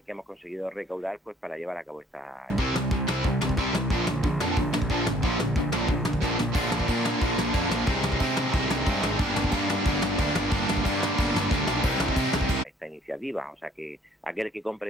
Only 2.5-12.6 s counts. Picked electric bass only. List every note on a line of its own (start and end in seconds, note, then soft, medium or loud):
2.58 2.73 C2 loud
2.74 2.89 C2 medium
2.91 3.06 C2 medium
3.07 3.23 C2 medium
3.25 3.39 C2 loud
3.41 3.56 C2 medium
3.57 3.72 C2 loud
3.73 3.88 C2 loud
3.90 4.05 A#1 loud
4.07 4.22 A#1 medium
4.23 4.38 A#1 loud
4.40 4.55 F2 medium
4.57 4.72 A#1 loud
4.73 4.88 A#1 medium
4.90 5.05 A#1 medium
5.06 5.21 G#1 loud
5.23 5.38 A#1 loud
5.39 5.54 A#1 medium
5.56 5.71 A#1 medium
5.71 5.87 A#1 medium
5.88 6.03 A#1 loud
6.04 6.19 A#1 medium
6.21 6.36 A#1 loud
6.39 6.54 A#1 medium
6.55 6.68 A#1 loud
6.72 6.84 A#1 medium
6.88 7.14 A#2 medium
7.21 7.34 A#1 loud
7.36 7.49 A#1 medium
7.54 7.67 F2 medium
7.69 7.82 A#1 loud
7.87 8.00 C2 loud
8.02 8.15 C2 medium
8.20 8.45 C3 loud
8.53 8.66 C2 loud
8.68 8.82 C2 medium
8.87 8.99 G2 loud
9.01 9.14 G#1 loud
9.19 9.32 G1 loud
9.36 9.48 G1 medium
9.52 9.77 G2 loud
9.85 9.98 G1 loud
10.01 10.14 G1 loud
10.18 10.31 D2 loud
10.35 10.47 G1 loud
10.52 10.64 G1 loud
10.69 10.81 G1 medium
10.85 11.10 G2 medium
11.19 11.31 G1 loud
11.34 11.46 G1 medium
11.51 11.63 D2 medium
11.67 11.79 B1 medium
11.83 11.93 C2 loud
12.00 12.10 C2 loud
12.16 12.26 C3 loud
12.33 12.43 C2 medium
12.49 12.59 C2 loud